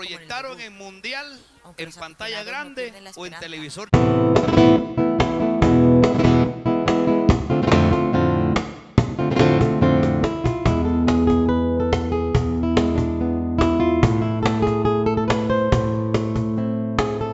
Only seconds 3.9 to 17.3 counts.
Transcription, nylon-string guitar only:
3.93 4.34 A2 medium
3.93 4.35 C3 medium
3.93 4.35 E3 medium
3.93 4.35 A3 medium
3.93 4.35 B3 medium
3.93 4.34 E4 medium
4.35 4.42 E3 soft
4.35 4.42 A3 soft
4.35 4.42 B3 soft
4.35 4.43 E4 soft
4.43 4.46 C3 soft
4.43 4.46 E3 medium
4.43 4.46 A3 soft
4.43 4.47 B3 medium
4.43 4.47 E4 medium
4.47 4.50 C3 medium
4.47 4.50 E3 medium
4.47 4.51 A3 medium
4.47 4.52 B3 medium
4.47 4.52 E4 medium
4.52 4.55 C3 medium
4.52 4.56 E3 medium
4.52 4.56 A3 medium
4.52 4.56 B3 medium
4.52 4.56 E4 medium
4.56 4.76 A2 medium
4.56 4.76 C3 medium
4.56 4.77 E3 medium
4.56 4.77 A3 medium
4.56 4.77 B3 medium
4.56 4.77 E4 medium
4.78 muted nylon-string guitar stroke medium
4.98 5.18 E3 soft
4.98 5.19 A3 soft
4.98 5.19 B3 soft
4.98 5.18 E4 medium
5.19 5.39 E3 soft
5.19 5.40 A3 soft
5.19 5.40 B3 medium
5.19 5.39 E4 medium
5.40 5.61 E3 soft
5.40 5.61 A3 soft
5.40 5.61 B3 soft
5.40 5.60 E4 medium
5.62 6.03 E2 medium
5.62 6.03 B2 medium
5.62 6.03 E3 medium
5.62 6.03 G#3 medium
5.62 6.02 B3 medium
5.62 6.01 E4 medium
6.02 6.13 E3 soft
6.02 6.14 G#3 soft
6.02 6.14 B3 medium
6.02 6.14 E4 medium
6.14 6.17 B2 medium
6.14 6.17 E3 medium
6.14 6.18 G#3 medium
6.14 6.18 B3 medium
6.14 6.18 E4 soft
6.19 6.22 B2 medium
6.19 6.22 E3 medium
6.19 6.23 G#3 medium
6.19 6.23 B3 medium
6.19 6.23 E4 medium
6.23 6.44 E2 medium
6.23 6.44 B2 medium
6.23 6.44 E3 medium
6.23 6.44 G#3 medium
6.23 6.44 B3 medium
6.23 6.45 E4 medium
6.45 muted nylon-string guitar stroke medium
6.66 6.85 E3 soft
6.66 6.86 G#3 soft
6.66 6.86 B3 soft
6.66 6.86 E4 medium
6.86 7.07 E3 medium
6.86 7.07 G#3 soft
6.86 7.07 B3 medium
6.86 7.06 E4 medium
7.07 7.29 E3 soft
7.07 7.29 G#3 soft
7.07 7.28 B3 soft
7.07 7.28 E4 medium
7.29 muted nylon-string guitar stroke medium
7.50 7.61 D3 soft
7.50 7.61 A3 soft
7.50 7.62 C4 medium
7.50 7.62 F4 medium
7.62 7.65 A2 soft
7.62 7.65 D3 medium
7.62 7.66 A3 medium
7.62 7.66 C4 soft
7.62 7.66 F4 medium
7.66 7.70 A2 medium
7.66 7.70 D3 medium
7.66 7.71 A3 medium
7.66 7.71 C4 medium
7.66 7.71 F4 medium
7.71 7.91 F2 medium
7.71 7.92 A2 medium
7.71 7.92 D3 medium
7.71 7.92 A3 medium
7.71 7.91 C4 medium
7.71 7.90 F4 medium
7.92 8.12 D3 soft
7.92 8.13 A3 soft
7.92 8.13 C4 medium
7.92 8.12 F4 medium
8.13 8.54 F2 medium
8.13 8.54 A2 medium
8.13 8.55 D3 medium
8.13 8.55 A3 medium
8.13 8.55 C4 medium
8.13 8.55 F4 medium
8.55 muted nylon-string guitar stroke medium
8.98 muted nylon-string guitar stroke medium
9.19 9.30 D3 soft
9.19 9.30 A3 soft
9.19 9.31 C4 medium
9.19 9.30 F4 soft
9.31 9.34 A2 soft
9.31 9.34 D3 soft
9.31 9.35 A3 soft
9.31 9.35 C4 soft
9.31 9.35 F4 soft
9.35 9.39 A2 medium
9.35 9.39 D3 medium
9.35 9.39 A3 medium
9.35 9.40 C4 medium
9.35 9.39 F4 medium
9.40 9.60 F2 medium
9.40 9.60 A2 medium
9.40 9.60 D3 medium
9.40 9.60 A3 medium
9.40 9.59 C4 medium
9.40 9.59 F4 medium
9.60 9.80 D3 soft
9.60 9.81 A3 soft
9.60 9.81 C4 soft
9.60 9.81 F4 soft
9.81 10.22 F2 medium
9.81 10.22 A2 medium
9.81 10.22 D3 medium
9.81 10.22 A3 medium
9.81 10.22 C4 medium
9.81 10.23 F4 medium
10.23 10.64 E4 medium
10.23 muted nylon-string guitar stroke medium
10.44 10.66 F4 medium
10.65 12.33 E2 medium
10.65 11.83 G#3 soft
10.65 12.33 B3 soft
10.65 10.85 E4 medium
10.85 11.07 A4 medium
11.07 11.26 G#4 medium
11.27 11.48 G#4 medium
11.49 11.79 B4 medium
11.80 12.12 A4 medium
12.12 12.63 G#4 medium
12.35 14.03 E2 medium
12.63 13.38 E4 medium
12.77 14.01 G#3 soft
12.95 13.79 D4 medium
13.21 14.02 B3 soft
13.59 14.02 E4 medium
13.80 14.23 F4 medium
14.04 15.71 A2 medium
14.22 14.42 E4 medium
14.43 15.69 A3 soft
14.43 14.62 A4 medium
14.62 14.84 G#4 medium
14.85 15.06 G#4 medium
15.06 15.16 A4 medium
15.17 15.27 A4 medium
15.28 15.49 B4 medium
15.50 16.76 C5 medium
15.73 17.33 A2 medium
16.15 17.33 A3 medium
16.58 17.33 C4 soft
16.58 17.33 E4 soft
16.99 17.19 G#4 medium
17.21 17.33 A4 medium

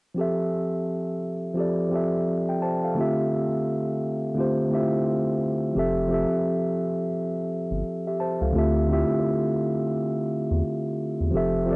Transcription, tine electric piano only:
0.14 1.15 F3 medium
0.14 1.15 C4 medium
0.14 1.16 G4 medium
0.19 1.17 A4 medium
0.19 1.18 E5 medium
1.54 1.82 F3 medium
1.54 1.83 C4 medium
1.54 1.84 G4 medium
1.59 1.85 A4 medium
1.59 1.85 D5 medium
1.89 2.64 F3 medium
1.89 2.65 C4 medium
1.89 2.65 G4 medium
1.94 2.28 A4 medium
1.94 2.29 E5 medium
2.49 2.61 G5 medium
2.62 2.83 C5 medium
2.62 2.82 A5 medium
2.84 3.17 A4 soft
2.84 3.17 F5 medium
2.95 3.94 D3 medium
2.95 3.95 A3 medium
2.95 3.95 C4 medium
2.95 3.96 F4 medium
3.00 3.97 G4 medium
3.00 3.97 E5 medium
4.34 4.62 D3 medium
4.34 4.62 A3 medium
4.34 4.63 C4 medium
4.34 4.64 F4 medium
4.39 4.64 G4 medium
4.39 4.65 C5 medium
4.68 5.43 D3 medium
4.68 5.44 A3 medium
4.68 5.44 C4 medium
4.68 4.80 E4 soft
4.73 5.45 G4 medium
4.73 5.46 E5 medium
4.79 5.48 F4 medium
5.73 6.01 F3 medium
5.73 6.02 C4 medium
5.73 6.03 G4 medium
5.78 6.03 A4 medium
5.78 6.04 E5 medium
6.08 7.08 F3 medium
6.08 7.09 C4 medium
6.08 7.09 G4 medium
6.13 7.10 A4 medium
6.13 7.11 E5 medium
8.07 8.20 G4 medium
8.07 8.20 E5 medium
8.20 8.41 C5 medium
8.20 8.40 A5 medium
8.42 8.75 A4 soft
8.42 8.75 F5 medium
8.52 8.80 D3 medium
8.52 8.81 A3 medium
8.52 8.81 C4 medium
8.52 8.82 F4 medium
8.57 8.83 G4 medium
8.57 8.83 E5 medium
8.87 9.87 D3 medium
8.87 9.88 A3 medium
8.87 9.88 C4 medium
8.87 8.98 E4 medium
8.92 9.90 G4 medium
8.92 9.90 E5 medium
8.97 9.92 F4 medium
11.31 11.59 F3 medium
11.31 11.60 C4 medium
11.31 11.61 G4 medium
11.36 11.61 A4 medium
11.36 11.62 E5 medium
11.66 11.76 F3 medium
11.66 11.76 C4 medium
11.66 11.76 G4 medium
11.70 11.76 A4 medium
11.70 11.76 D5 medium

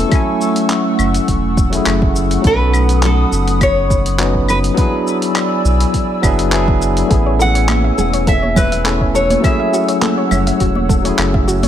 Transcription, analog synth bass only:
0.99 1.19 F#1 loud
1.28 1.79 E1 medium
1.86 2.37 F#1 medium
2.44 3.24 B1 medium
3.32 4.70 F#1 loud
5.65 5.85 B1 loud
6.23 7.03 F#1 medium
7.11 7.90 A1 loud
7.98 9.36 E1 loud
10.31 10.51 F#1 loud
10.60 11.11 E1 loud
11.18 11.68 F#1 medium

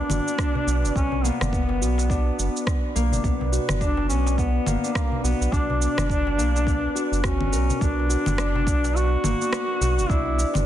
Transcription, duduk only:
0.00 0.92 D4 loud
0.95 1.25 C#4 loud
1.24 2.95 B3 medium
3.81 4.08 D4 loud
4.09 4.36 C#4 loud
4.38 4.96 B3 loud
4.94 5.23 A#3 medium
5.23 5.54 B3 loud
5.52 7.24 D4 loud
7.25 7.84 C#4 medium
7.82 8.97 D4 loud
8.96 10.11 F#4 loud
10.10 10.50 E4 loud

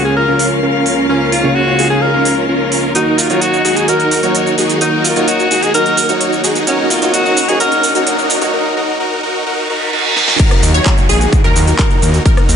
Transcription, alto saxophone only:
0.05 0.15 G#4 medium
0.16 0.49 A#4 loud
1.09 1.31 C#4 medium
1.32 1.56 F4 medium
1.55 1.89 F#4 loud
1.90 2.03 G#4 loud
2.02 2.37 A#4 loud
2.95 3.20 D#4 medium
3.18 3.43 F4 medium
3.42 3.78 F#4 loud
3.77 3.90 G#4 loud
3.89 4.23 A#4 loud
4.81 5.06 D#4 medium
5.05 5.30 F4 medium
5.28 5.64 F#4 loud
5.63 5.74 G#4 loud
5.74 6.07 A#4 loud
6.67 6.92 C#4 medium
6.90 7.15 F4 medium
7.13 7.50 F#4 loud
7.48 7.59 G#4 medium
7.60 7.93 A#4 loud

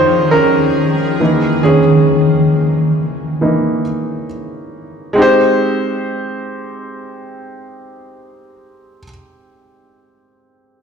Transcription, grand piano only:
0.00 0.33 C#4 medium
0.00 0.30 D#4 medium
0.00 1.22 F4 medium
0.00 1.23 G4 medium
0.00 0.31 A#4 medium
0.00 0.33 C5 medium
0.00 1.22 C#5 medium
0.00 1.22 D#5 loud
0.31 1.61 C#4 medium
0.31 1.60 A#4 loud
1.20 1.79 E3 medium
1.20 1.79 A#3 soft
1.20 1.80 D#4 medium
1.63 4.26 C#4 medium
1.63 4.25 G#4 medium
3.41 3.81 E3 soft
3.41 3.81 A#3 soft
3.41 3.82 D#4 medium
5.13 8.99 G#3 medium
5.13 9.01 C4 medium
5.18 9.04 D#4 medium
5.18 9.06 G4 medium
5.22 9.08 C5 medium

